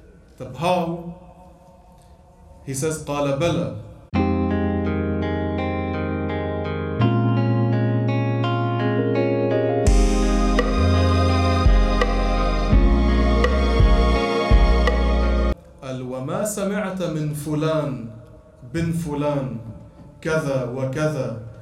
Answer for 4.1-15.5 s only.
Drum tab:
CC |--------|--------|x-------|--------|
SD |--------|--------|--r---r-|--r---r-|
BD |--------|--------|o----o--|o--o-o--|